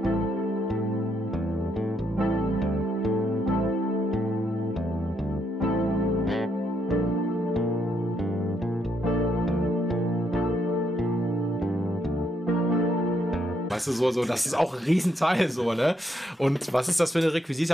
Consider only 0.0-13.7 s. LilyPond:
<<
  \new Staff \with { instrumentName = "Synth keys" } { \time 4/4 \key a \phrygian \tempo 4 = 70 <g c' e' a'>2~ <g c' e' a'>8 <g c' e' a'>4. | <g c' e' a'>2~ <g c' e' a'>8 <g c' e' a'>4. | <f bes d' a'>2~ <f bes d' a'>8 <f bes d' a'>4. | <f bes d' a'>2~ <f bes d' a'>8 <f bes d' bes'>16 <f bes d' a'>4~ <f bes d' a'>16 | }
  \new Staff \with { instrumentName = "Fingered electric bass" } { \clef bass \time 4/4 \key a \phrygian a,,16 r8 a,8. e,8 a,16 a,,8. d,16 r16 a,8 | a,,16 r8 a,8. e,8 d,16 r16 a,,8. a,16 r8 | bes,,16 r8 bes,8. g,8 bes,16 bes,,8. d,16 r16 bes,8 | bes,,16 r8 bes,8. g,8 d,16 r4 r16 f,16 r16 | }
>>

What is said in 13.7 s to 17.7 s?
Weißt du, so, so, das ist auch ein Riesenteil so, ne? Und was ist das für eine Requisite?